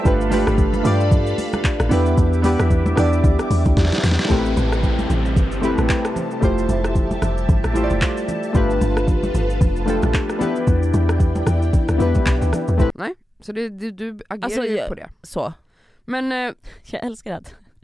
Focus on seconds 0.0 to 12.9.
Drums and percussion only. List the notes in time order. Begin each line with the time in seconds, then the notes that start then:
0.05 kick, shaker
0.21 shaker
0.32 open hi-hat, high conga, shaker
0.47 cross-stick, shaker
0.58 kick, low conga, shaker
0.74 high conga, shaker
0.85 open hi-hat, low conga, shaker
1.01 shaker
1.12 kick, low conga, shaker
1.27 shaker
1.38 open hi-hat, high conga, shaker
1.53 cross-stick, high conga, shaker
1.65 kick, clap, shaker
1.80 cross-stick, high conga, shaker
1.91 open hi-hat, low conga, shaker
2.06 shaker
2.18 kick, shaker
2.33 shaker
2.44 open hi-hat, high conga, shaker
2.60 cross-stick, shaker
2.71 kick, low conga, shaker
2.86 high conga, shaker
2.97 cross-stick, open hi-hat, low conga, shaker
3.13 shaker
3.24 kick, low conga, shaker
3.39 cross-stick, shaker
3.51 open hi-hat, high conga, shaker
3.65 kick, high conga, shaker
3.77 kick, snare, shaker
3.85 snare
3.92 snare, high conga, shaker
3.98 snare
4.04 snare, open hi-hat, low conga, shaker
4.11 snare
4.19 snare, shaker
4.25 snare
4.30 kick, shaker
4.46 shaker
4.57 high conga, shaker
4.72 cross-stick, shaker
4.83 kick, low conga, shaker
4.99 high conga, shaker
5.10 low conga, shaker
5.25 shaker
5.36 kick, low conga, shaker
5.52 shaker
5.63 high conga, shaker
5.78 cross-stick, high conga, shaker
5.89 kick, clap, shaker
6.05 cross-stick, shaker
6.16 low conga, shaker
6.31 shaker
6.43 kick, shaker
6.58 shaker
6.69 high conga, shaker
6.84 cross-stick, shaker
6.95 kick, low conga, shaker
7.11 high conga, shaker
7.22 cross-stick, low conga, shaker
7.38 shaker
7.49 kick, low conga, shaker
7.64 cross-stick, shaker
7.75 high conga, shaker
7.90 high conga, shaker
8.02 kick, clap, shaker
8.17 shaker
8.29 low conga, shaker
8.43 shaker
8.55 kick, shaker
8.70 shaker
8.81 high conga, shaker
8.97 cross-stick, shaker
9.08 kick, low conga, shaker
9.23 high conga, shaker
9.35 low conga, shaker
9.50 shaker
9.61 kick, low conga, shaker
9.76 shaker
9.88 high conga, shaker
10.02 cross-stick, high conga, shaker
10.14 kick, clap, shaker
10.29 cross-stick, shaker
10.41 low conga, shaker
10.56 shaker
10.67 kick, shaker
10.83 shaker
10.94 high conga, shaker
11.09 cross-stick, shaker
11.20 kick, low conga, shaker
11.36 high conga, shaker
11.47 cross-stick, low conga, shaker
11.62 shaker
11.73 kick, low conga, shaker
11.88 cross-stick, shaker
12.00 high conga, shaker
12.15 kick, high conga, shaker
12.26 kick, clap, shaker
12.42 shaker
12.53 cross-stick, low conga, shaker
12.68 shaker
12.80 kick, shaker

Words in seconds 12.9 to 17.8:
Nej. Så det, du, du agerar Alltså, ju jag- på det. Så. Men eh, Jag älskar att